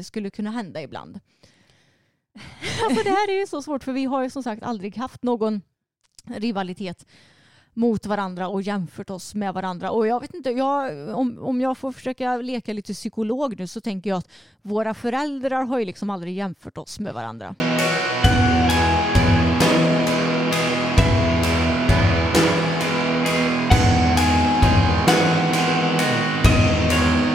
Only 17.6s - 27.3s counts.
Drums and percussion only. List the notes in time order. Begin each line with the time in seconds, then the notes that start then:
17.78 ride
18.24 kick, ride
18.70 ride
19.15 kick, ride
19.60 snare, ride
20.07 ride
20.52 ride
20.98 kick, ride
21.43 ride
21.89 kick, ride
22.35 snare, ride
22.81 ride
23.26 ride
23.71 kick, crash
24.17 ride
24.62 kick, ride
25.08 snare, ride
25.53 ride
25.99 ride
26.44 kick, ride
26.90 ride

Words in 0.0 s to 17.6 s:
skulle kunna hända ibland. Alltså det här är ju så svårt för vi har ju som sagt aldrig haft någon rivalitet mot varandra och jämfört oss med varandra. Och jag vet inte, jag, om, om jag får försöka leka lite psykolog nu så tänker jag att våra föräldrar har ju liksom aldrig jämfört oss med varandra.